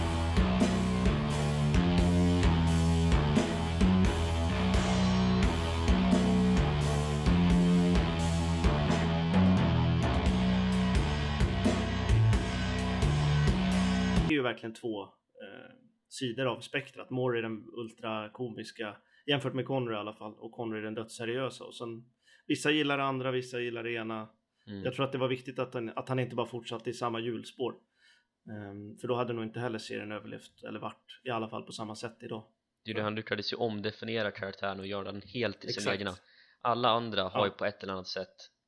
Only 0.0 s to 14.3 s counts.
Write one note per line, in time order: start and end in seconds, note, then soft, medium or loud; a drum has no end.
0.00 0.34 E1 loud
0.00 0.38 E2 loud
0.37 1.02 B0 medium
0.37 1.06 B1 loud
0.37 kick loud
0.60 snare loud
0.60 open hi-hat medium
1.06 1.71 D1 loud
1.06 1.74 D2 loud
1.06 kick loud
1.30 snare soft
1.30 open hi-hat medium
1.74 2.40 F1 medium
1.74 2.43 F2 loud
1.74 kick loud
1.98 kick loud
1.98 open hi-hat medium
2.43 3.09 E1 loud
2.43 3.12 E2 loud
2.43 kick loud
2.67 open hi-hat medium
3.12 3.35 D1 loud
3.12 3.36 D2 loud
3.12 kick loud
3.36 3.79 E1 loud
3.36 3.81 E2 loud
3.36 snare loud
3.36 open hi-hat medium
3.81 4.04 F#1 medium
3.81 4.05 F#2 loud
3.81 kick loud
4.05 4.48 E1 loud
4.05 4.50 E2 loud
4.05 kick loud
4.05 open hi-hat medium
4.50 4.73 B0 medium
4.50 4.74 B1 loud
4.74 5.39 B0 loud
4.74 5.43 B1 loud
4.74 kick loud
4.74 crash loud
5.43 5.85 E1 loud
5.43 5.87 E2 loud
5.43 kick loud
5.43 open hi-hat medium
5.88 6.53 B0 loud
5.88 6.56 B1 loud
5.88 kick loud
6.11 snare loud
6.11 open hi-hat medium
6.57 7.22 D1 medium
6.57 7.25 D2 medium
6.57 kick loud
6.81 snare soft
6.81 open hi-hat medium
7.26 7.91 F1 loud
7.26 7.95 F2 loud
7.26 kick loud
7.50 kick loud
7.50 open hi-hat medium
7.95 8.60 E1 loud
7.95 8.63 E2 loud
7.95 kick loud
8.19 open hi-hat medium
8.64 8.86 D1 loud
8.64 8.88 D2 loud
8.64 kick loud
8.89 9.31 E1 loud
8.89 9.33 E2 loud
8.89 snare medium
9.33 9.55 F#1 medium
9.33 9.57 F#2 loud
9.33 high tom medium
9.46 high tom medium
9.57 9.99 E1 loud
9.57 10.01 E2 loud
9.57 mid tom medium
10.03 10.25 B0 medium
10.03 10.25 B1 medium
10.03 floor tom loud
10.14 floor tom loud
10.26 10.91 B0 medium
10.26 10.95 B1 loud
10.26 kick loud
10.26 crash medium
10.72 crash medium
10.95 11.37 D1 medium
10.95 11.40 D2 loud
10.95 kick loud
10.95 crash medium
11.40 12.06 B0 medium
11.40 12.09 B1 loud
11.40 kick loud
11.40 crash medium
11.64 snare loud
11.64 crash medium
12.09 12.32 A1 medium
12.09 12.33 A2 medium
12.09 kick loud
12.09 crash medium
12.33 12.98 B0 medium
12.33 13.02 B1 loud
12.33 kick loud
12.33 crash medium
12.78 crash medium
13.02 13.45 D1 medium
13.02 13.47 D2 loud
13.02 kick loud
13.02 crash medium
13.47 14.13 B0 medium
13.47 14.16 B1 loud
13.47 kick loud
13.47 crash medium
13.71 crash medium
14.16 14.29 E1 medium
14.16 14.29 E2 loud
14.16 kick loud
14.16 crash medium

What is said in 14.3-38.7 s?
ju verkligen två uh, sidor av spektrat. Moore är den ultrakomiska, jämfört med Connery i alla fall, och Connery är den dödsseriösa. Och sen, vissa gillar det andra, vissa gillar det ena. Mm. Jag tror att det var viktigt att han, att han inte bara fortsatte i samma hjulspår. Um, för då hade nog inte heller serien överlevt, eller varit i alla fall på samma sätt idag. Det är det han lyckades ju omdefiniera karaktären och göra den helt i sin egna Alla andra ja. har ju på ett eller annat sätt